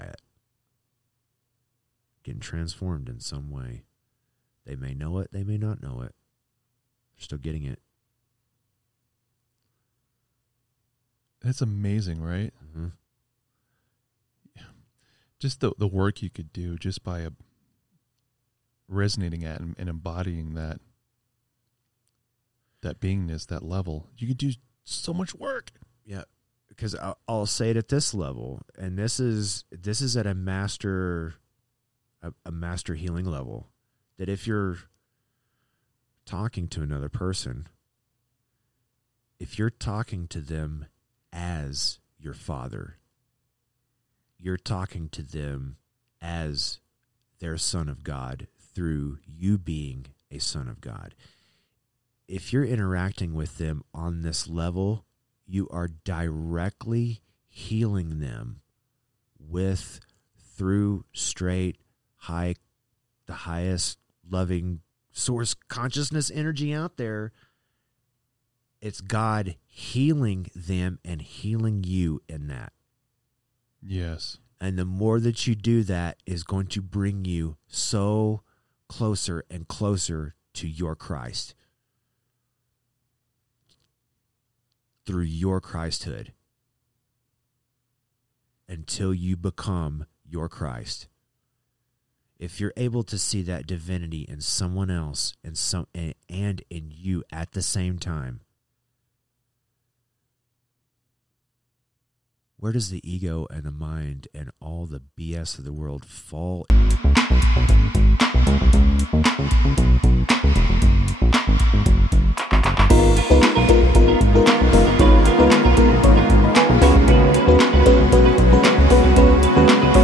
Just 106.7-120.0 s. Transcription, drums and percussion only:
106.91 closed hi-hat
107.17 snare, clap, closed hi-hat
107.42 kick, closed hi-hat
107.69 kick, closed hi-hat
107.95 kick, closed hi-hat
108.20 snare, clap, closed hi-hat
108.47 closed hi-hat
108.61 kick
108.73 kick, closed hi-hat
108.99 closed hi-hat
109.25 snare, clap, closed hi-hat
109.51 kick, closed hi-hat
109.77 kick, closed hi-hat
110.03 kick, closed hi-hat
110.29 snare, clap, closed hi-hat
110.56 closed hi-hat
110.82 kick, closed hi-hat
111.08 closed hi-hat
111.34 snare, clap, closed hi-hat
111.60 kick, closed hi-hat
111.86 kick, closed hi-hat
112.12 kick, closed hi-hat
112.38 clap, closed hi-hat
112.52 clap
112.64 clap, closed hi-hat
112.78 clap
112.90 kick, closed hi-hat, crash
113.17 closed hi-hat
113.43 snare, clap, closed hi-hat
113.69 kick, closed hi-hat
113.95 kick, closed hi-hat
114.21 kick, closed hi-hat
114.47 snare, clap, closed hi-hat
114.73 open hi-hat
114.99 kick, closed hi-hat
115.25 closed hi-hat
115.51 snare, clap, closed hi-hat
115.77 kick, closed hi-hat
116.03 kick, closed hi-hat
116.29 kick, closed hi-hat
116.55 snare, clap, closed hi-hat
116.82 open hi-hat
116.96 kick
117.08 kick, closed hi-hat
117.34 closed hi-hat
117.60 snare, clap, closed hi-hat
117.86 kick, closed hi-hat
118.12 kick, closed hi-hat
118.38 kick, closed hi-hat
118.64 snare, clap, closed hi-hat
118.90 open hi-hat
119.16 kick, closed hi-hat
119.43 closed hi-hat
119.69 snare, clap, closed hi-hat
119.94 kick, open hi-hat

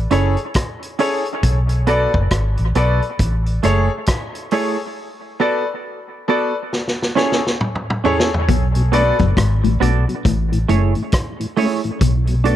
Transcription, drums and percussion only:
0.11 closed hi-hat
0.37 closed hi-hat
0.54 kick, cross-stick, closed hi-hat
0.83 closed hi-hat
0.99 open hi-hat
1.25 closed hi-hat
1.43 kick, closed hi-hat
1.69 closed hi-hat
1.87 closed hi-hat
2.14 kick
2.31 kick, cross-stick, closed hi-hat
2.57 closed hi-hat
2.75 closed hi-hat
3.02 closed hi-hat
3.19 kick, closed hi-hat
3.46 closed hi-hat
3.63 closed hi-hat
4.06 kick, cross-stick, closed hi-hat
4.35 closed hi-hat
4.51 open hi-hat
6.73 snare
6.88 snare
7.02 snare
7.17 snare
7.32 snare
7.47 snare
7.61 mid tom
7.75 mid tom
7.90 mid tom
8.04 floor tom
8.20 snare
8.34 floor tom
8.49 kick, closed hi-hat
8.75 closed hi-hat
8.93 closed hi-hat
9.19 kick, closed hi-hat
9.37 kick, cross-stick, closed hi-hat
9.64 closed hi-hat
9.82 closed hi-hat
10.09 closed hi-hat
10.25 kick, closed hi-hat
10.53 closed hi-hat
10.69 closed hi-hat
10.95 closed hi-hat
11.12 kick, cross-stick, closed hi-hat
11.41 closed hi-hat
11.57 open hi-hat
11.84 closed hi-hat
12.01 kick, closed hi-hat
12.27 closed hi-hat
12.45 closed hi-hat

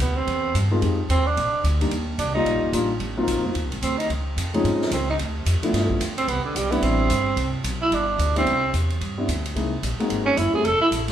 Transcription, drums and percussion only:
0.27 kick, ride
0.55 kick, hi-hat pedal, ride
0.82 kick, ride
1.10 kick, hi-hat pedal, ride
1.37 kick, ride
1.64 kick, hi-hat pedal, ride
1.81 ride
1.91 kick, ride
2.18 kick, hi-hat pedal, ride
2.46 kick, ride
2.73 kick, hi-hat pedal, ride
3.00 kick, ride
3.27 kick, hi-hat pedal, ride
3.55 kick, ride
3.72 ride
3.82 kick, hi-hat pedal, ride
4.00 ride
4.10 kick, ride
4.37 kick, hi-hat pedal, ride
4.54 ride
4.64 kick, ride
4.81 snare
4.91 kick, hi-hat pedal, ride
5.19 kick, ride
5.46 kick, hi-hat pedal, ride
5.63 ride
5.74 kick, snare, ride
5.90 kick
6.01 kick, hi-hat pedal, ride
6.18 ride
6.28 kick, ride
6.55 kick, hi-hat pedal, ride
6.72 ride
6.82 kick, ride
7.10 kick, hi-hat pedal, ride
7.37 kick, ride
7.64 kick, hi-hat pedal, ride
7.91 kick, ride
8.19 kick, hi-hat pedal, ride
8.36 ride
8.46 kick, ride
8.74 kick, hi-hat pedal, ride
8.90 ride
9.01 kick, ride
9.28 kick, hi-hat pedal, ride
9.46 ride
9.56 kick, ride
9.83 kick, hi-hat pedal, ride
10.00 ride
10.10 kick, ride
10.37 kick, hi-hat pedal, ride
10.64 kick, ride
10.91 kick, hi-hat pedal, ride
11.08 snare, ride

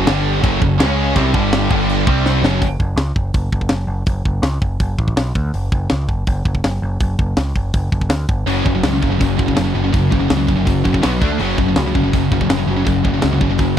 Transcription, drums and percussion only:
0.07 snare, china
0.44 kick, china
0.62 kick
0.80 snare, china
1.16 kick, china
1.34 kick
1.53 snare, china
1.71 kick
1.89 china
2.07 kick
2.26 snare
2.44 snare
2.62 kick, open hi-hat
2.80 kick
2.98 snare, open hi-hat
3.16 kick
3.34 kick, open hi-hat
3.52 kick
3.61 kick
3.69 snare, open hi-hat
4.06 kick, open hi-hat
4.25 kick
4.43 snare, open hi-hat
4.62 kick
4.80 kick, open hi-hat
4.99 kick
5.08 kick
5.17 snare, open hi-hat
5.35 kick
5.54 open hi-hat
5.72 kick
5.90 snare, open hi-hat
6.09 kick
6.27 kick, open hi-hat
6.45 kick
6.55 kick
6.64 snare, open hi-hat
7.00 kick, open hi-hat
7.19 kick
7.37 snare, open hi-hat
7.56 kick
7.74 kick, open hi-hat
7.92 kick
8.01 kick
8.10 snare, open hi-hat
8.29 kick
8.47 open hi-hat
8.66 kick
8.83 snare, open hi-hat
9.02 kick
9.21 kick, open hi-hat
9.39 kick
9.48 kick
9.57 snare, open hi-hat
9.93 kick, open hi-hat
10.12 kick
10.30 snare, open hi-hat
10.48 kick
10.67 kick, open hi-hat
10.85 kick
10.94 kick
11.03 snare, open hi-hat
11.22 kick
11.40 open hi-hat
11.58 kick
11.76 snare, open hi-hat
11.95 kick
12.13 kick, open hi-hat
12.32 kick
12.41 kick
12.50 snare, open hi-hat
12.86 kick, open hi-hat
13.05 kick
13.22 snare, open hi-hat
13.41 kick
13.58 kick, open hi-hat

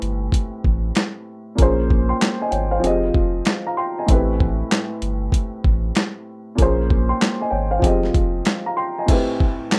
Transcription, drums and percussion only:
0.02 closed hi-hat
0.32 kick, closed hi-hat
0.64 kick
0.95 snare, clap, closed hi-hat
1.58 kick, closed hi-hat
1.90 kick
2.22 snare, clap, closed hi-hat
2.52 closed hi-hat
2.84 closed hi-hat
3.14 kick
3.45 snare, clap, closed hi-hat
4.08 kick, closed hi-hat
4.40 kick
4.71 snare, clap, closed hi-hat
5.02 closed hi-hat
5.32 kick, closed hi-hat
5.64 kick
5.95 snare, clap, closed hi-hat
6.58 kick, closed hi-hat
6.90 kick
7.22 snare, clap, closed hi-hat
7.82 kick, closed hi-hat
8.03 snare
8.14 kick, closed hi-hat
8.45 snare, clap, closed hi-hat
9.08 kick, closed hi-hat, crash
9.40 kick
9.71 snare, clap, closed hi-hat

